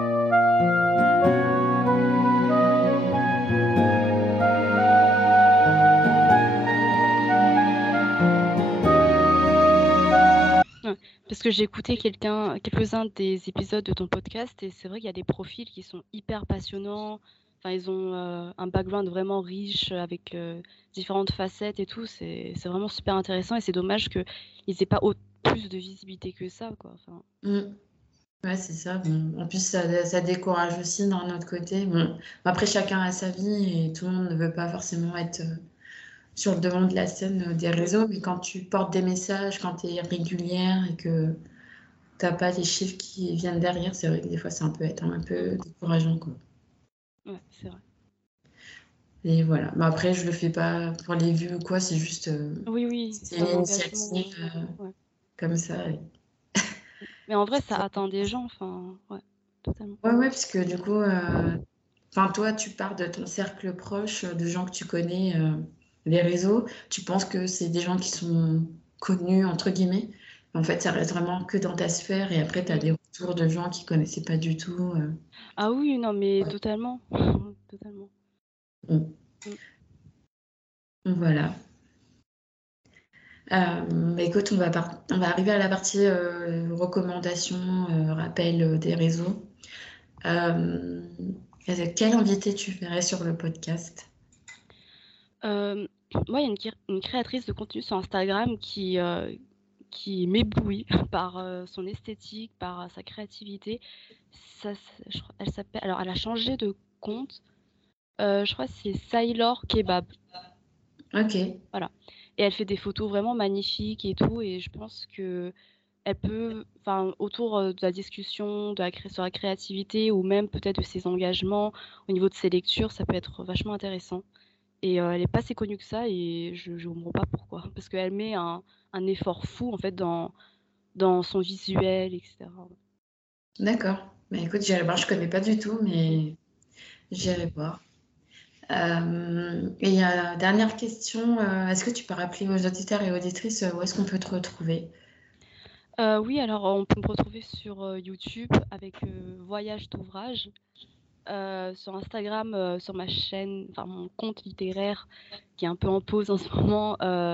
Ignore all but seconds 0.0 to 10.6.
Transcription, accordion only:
0.00 0.30 D5 medium
0.32 1.24 F5 medium
1.22 1.81 C#5 medium
1.87 2.22 B4 medium
2.24 2.50 B4 medium
2.49 2.87 D#5 medium
2.86 2.98 C#5 medium
3.14 4.09 G#5 medium
4.41 4.78 F5 medium
4.78 6.35 F#5 loud
6.31 6.47 G#5 loud
6.66 7.32 A#5 loud
7.30 7.57 F#5 medium
7.57 7.91 G#5 loud
7.93 8.53 F5 medium
8.85 10.15 D#5 loud
10.12 10.63 F#5 loud

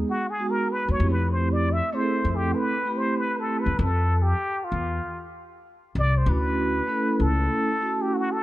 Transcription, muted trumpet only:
0.10 0.32 F#4 medium
0.30 0.52 G#4 medium
0.51 0.74 A#4 medium
0.72 0.93 B4 medium
0.92 1.13 C#5 medium
1.11 1.32 B4 loud
1.32 1.54 C5 medium
1.53 1.74 D5 medium
1.73 1.95 E5 medium
1.94 2.37 C5 medium
2.36 2.57 G4 medium
2.55 2.99 B4 loud
2.98 3.20 C5 medium
3.18 3.41 B4 medium
3.40 3.62 A4 medium
3.61 3.82 B4 medium
3.81 4.24 A4 medium
4.22 4.66 G4 medium
4.64 5.25 F4 medium
5.99 6.19 D5 loud
6.18 6.31 C5 loud
6.29 7.23 B4 medium
7.22 8.03 A4 loud
8.02 8.15 G4 medium
8.14 8.34 F#4 medium
8.32 8.42 A4 medium

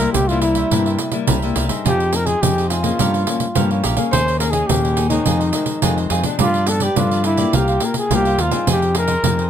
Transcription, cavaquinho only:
0.00 0.28 A#4 medium
0.00 0.28 C5 medium
0.00 0.27 E5 medium
0.30 0.42 A#4 soft
0.30 0.42 C5 soft
0.30 0.43 E5 soft
0.42 0.56 E4 soft
0.42 0.56 A#4 soft
0.42 0.55 C5 soft
0.42 0.55 E5 medium
0.56 0.71 A#4 medium
0.56 0.70 C5 medium
0.56 0.70 E5 medium
0.71 0.85 E4 medium
0.71 0.85 A#4 medium
0.71 0.86 C5 medium
0.71 0.86 E5 medium
0.87 0.98 A#4 soft
0.87 0.99 C5 soft
0.87 0.99 E5 soft
0.99 muted cavaquinho stroke soft
1.28 1.41 E4 medium
1.28 1.42 A#4 medium
1.28 1.42 C5 medium
1.28 1.42 E5 medium
1.43 1.55 A#4 soft
1.43 1.55 C5 soft
1.43 1.56 E5 soft
1.55 1.69 E4 medium
1.55 1.69 A#4 medium
1.55 1.68 C5 medium
1.55 1.67 E5 medium
1.68 1.84 A#4 soft
1.68 1.84 C5 soft
1.68 1.83 E5 soft
1.85 1.98 F4 medium
1.85 1.99 G#4 medium
1.85 1.99 C5 medium
1.85 1.98 D#5 medium
1.99 2.11 G#4 soft
1.99 2.12 C5 soft
1.99 2.12 D#5 soft
2.12 muted cavaquinho stroke soft
2.25 2.55 G#4 medium
2.25 2.55 C5 medium
2.25 2.54 D#5 medium
2.57 2.70 G#4 soft
2.57 2.70 C5 soft
2.57 2.70 D#5 soft
2.70 2.84 F4 medium
2.70 2.84 G#4 medium
2.70 2.83 C5 medium
2.70 2.82 D#5 medium
2.83 2.98 G#4 medium
2.83 2.98 C5 medium
2.83 2.97 D#5 medium
3.00 3.13 G4 medium
3.00 3.13 A#4 medium
3.00 3.13 C#5 medium
3.00 3.12 F5 medium
3.13 3.26 A#4 soft
3.13 3.26 C#5 soft
3.13 3.26 F5 medium
3.26 muted cavaquinho stroke soft
3.55 3.69 G4 medium
3.55 3.69 A#4 medium
3.55 3.69 C#5 medium
3.55 3.70 F5 medium
3.71 3.83 A#4 soft
3.71 3.84 C#5 soft
3.71 3.84 F5 soft
3.83 3.97 G4 medium
3.83 3.97 A#4 medium
3.83 3.96 C#5 medium
3.83 3.95 F5 medium
3.96 4.11 A#4 soft
3.96 4.11 C#5 soft
3.96 4.11 F5 soft
4.11 4.25 D#4 medium
4.11 4.26 G#4 medium
4.11 4.26 C#5 medium
4.11 4.26 D#5 medium
4.27 4.38 G#4 soft
4.27 4.39 C#5 soft
4.27 4.39 D#5 soft
4.39 muted cavaquinho stroke soft
4.52 4.82 G#4 medium
4.52 4.82 C#5 medium
4.52 4.81 D#5 medium
4.83 4.96 G#4 soft
4.83 4.96 C#5 soft
4.83 4.96 D#5 soft
4.96 5.10 D#4 soft
4.96 5.11 G#4 soft
4.96 5.10 C#5 medium
4.96 5.09 D#5 medium
5.10 5.25 G#4 medium
5.10 5.25 C#5 medium
5.10 5.24 D#5 medium
5.26 5.39 F4 medium
5.26 5.40 G#4 medium
5.26 5.39 C5 medium
5.26 5.39 D#5 medium
5.40 5.52 G#4 soft
5.40 5.52 C5 soft
5.40 5.52 D#5 medium
5.53 muted cavaquinho stroke soft
5.82 5.96 F4 medium
5.82 5.96 G#4 medium
5.82 5.96 C5 medium
5.82 5.96 D#5 medium
5.97 6.09 G#4 soft
5.97 6.10 C5 soft
5.97 6.10 D#5 soft
6.10 6.24 F4 medium
6.10 6.24 G#4 medium
6.10 6.23 C5 medium
6.10 6.22 D#5 medium
6.24 6.39 G#4 soft
6.24 6.38 C5 soft
6.24 6.38 D#5 soft
6.39 6.53 F4 medium
6.39 6.53 G4 medium
6.39 6.53 B4 medium
6.39 6.54 D5 medium
6.55 6.66 G4 soft
6.55 6.67 B4 soft
6.55 6.67 D5 medium
6.82 7.10 G4 medium
6.82 7.10 B4 medium
6.82 7.09 D5 medium
7.12 7.24 G4 soft
7.12 7.25 B4 soft
7.12 7.24 D5 soft
7.25 7.38 F4 soft
7.25 7.38 G4 medium
7.25 7.38 B4 medium
7.25 7.37 D5 medium
7.38 7.52 G4 medium
7.38 7.52 B4 medium
7.38 7.52 D5 medium
7.53 7.66 F4 medium
7.53 7.67 A#4 medium
7.53 7.67 C5 medium
7.53 7.67 F5 medium
7.68 7.81 A#4 soft
7.68 7.80 C5 soft
7.68 7.81 F5 medium
7.81 muted cavaquinho stroke soft
8.11 8.24 F4 medium
8.11 8.24 A#4 medium
8.11 8.24 C5 medium
8.11 8.25 F5 medium
8.26 8.38 A#4 soft
8.26 8.39 C5 soft
8.26 8.38 F5 soft
8.38 8.52 F4 medium
8.38 8.52 A#4 medium
8.38 8.51 C5 medium
8.38 8.50 F5 medium
8.52 8.66 A#4 soft
8.52 8.66 C5 soft
8.52 8.65 F5 medium
8.67 8.80 F4 medium
8.67 8.81 G#4 medium
8.67 8.81 C5 medium
8.67 8.81 D#5 medium
8.82 8.95 G#4 soft
8.82 8.95 C5 soft
8.82 8.95 D#5 soft
8.96 muted cavaquinho stroke soft
9.08 9.37 G#4 medium
9.08 9.37 C5 medium
9.08 9.36 D#5 medium
9.39 9.49 G#4 soft
9.39 9.49 C5 soft
9.39 9.49 D#5 soft

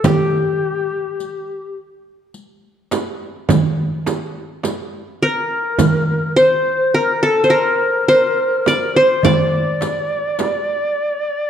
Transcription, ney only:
0.04 0.10 A4 medium
0.09 1.77 G4 medium
5.22 5.28 C5 medium
5.27 6.33 A#4 medium
6.36 6.96 C5 medium
6.95 7.25 A#4 medium
7.24 7.53 A4 medium
7.52 8.97 A#4 medium
8.95 9.25 C5 medium
8.95 9.00 D5 medium
9.23 11.50 D5 medium
9.23 9.28 F5 medium

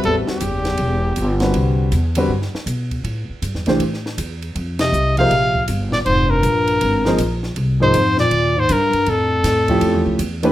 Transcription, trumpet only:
0.05 0.16 A4 medium
0.31 1.39 G4 medium
4.81 5.15 D#5 medium
5.19 5.66 F5 loud
5.93 5.99 D5 medium
6.06 6.32 C5 medium
6.30 7.43 A#4 medium
7.83 8.17 C5 medium
8.20 8.61 D5 loud
8.59 8.74 C5 medium
8.72 9.11 A#4 medium
9.09 10.21 A4 medium

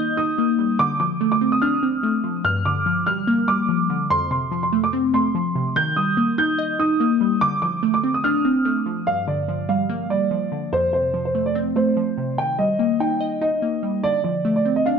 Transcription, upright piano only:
0.00 0.15 G6 medium
0.17 0.76 D#6 medium
0.79 0.96 D6 loud
1.00 1.30 D6 medium
1.32 1.48 D6 medium
1.52 1.60 D#6 medium
1.62 2.41 F6 medium
2.45 2.61 F6 loud
2.65 3.04 D6 medium
3.06 3.46 F6 medium
3.48 4.06 D6 medium
4.10 4.27 C6 loud
4.31 4.61 C6 medium
4.63 4.80 C6 medium
4.84 4.91 D6 medium
5.14 5.72 C6 medium
5.76 5.93 G6 loud
5.96 6.35 D#6 medium
6.38 6.77 G6 medium
6.79 7.38 D#6 medium
7.41 7.58 D6 loud
7.62 7.92 D6 medium
7.94 8.11 D6 medium
8.14 8.22 D#6 medium
8.24 9.03 F6 medium
9.07 9.24 F5 loud
9.28 9.67 D5 medium
9.69 10.08 F5 medium
10.10 10.69 D5 medium
10.73 10.89 C5 loud
10.93 11.23 C5 medium
11.25 11.42 C5 medium
11.46 11.54 D5 medium
11.76 12.34 C5 medium
12.38 12.55 G5 medium
12.58 12.97 D#5 medium
13.00 13.39 G5 medium
13.42 14.00 D#5 medium
14.03 14.20 D5 loud
14.24 14.54 D5 medium
14.56 14.73 D5 medium
14.76 14.84 D#5 medium
14.86 14.99 F5 medium

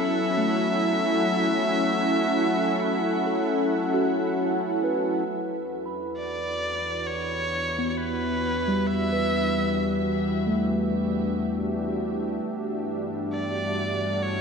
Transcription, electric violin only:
0.00 4.39 E5 loud
6.17 7.08 D5 medium
7.07 7.91 C#5 loud
7.91 7.99 C#5 medium
7.98 8.88 B4 medium
8.87 10.21 E5 loud
13.33 14.25 D5 loud
14.23 14.40 C#5 loud

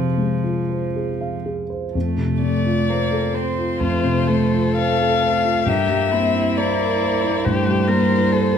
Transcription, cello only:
0.00 1.45 F3 soft
1.93 2.91 A3 soft
2.89 3.36 A#3 soft
3.34 3.82 C4 soft
3.80 4.77 A3 soft
4.77 5.70 A3 soft
5.69 6.14 A#3 soft
6.12 6.60 C4 soft
6.58 7.48 A#3 soft
7.46 7.91 A3 soft
7.89 8.58 G3 soft

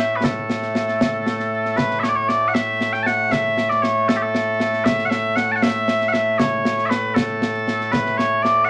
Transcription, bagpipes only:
0.00 8.69 A2 medium
0.00 8.69 A3 medium
0.00 0.16 E5 medium
0.16 0.24 B4 medium
0.24 1.77 A4 medium
1.77 2.00 B4 medium
2.00 2.09 C#5 medium
2.00 2.03 E5 medium
2.09 2.16 D5 medium
2.16 2.29 C#5 medium
2.29 2.48 D5 loud
2.48 2.54 F#5 medium
2.54 2.93 E5 loud
2.93 3.03 G5 loud
3.03 3.32 F#5 loud
3.03 3.06 A5 loud
3.32 3.70 E5 loud
3.70 3.82 D5 loud
3.82 4.08 C#5 medium
4.08 4.16 A4 medium
4.16 4.22 G4 medium
4.22 4.85 A4 loud
4.85 5.05 E5 loud
5.05 5.10 F#5 loud
5.10 5.36 E5 loud
5.36 5.52 F#5 loud
5.52 5.56 A5 medium
5.56 5.63 F#5 medium
5.63 6.08 E5 loud
6.08 6.13 F#5 loud
6.13 6.38 E5 loud
6.38 6.86 C#5 medium
6.86 7.15 B4 medium
6.86 6.89 E5 medium
7.15 7.92 A4 medium
7.92 8.17 B4 medium
8.17 8.42 C#5 loud
8.42 8.65 D5 loud
8.65 8.69 F#5 loud

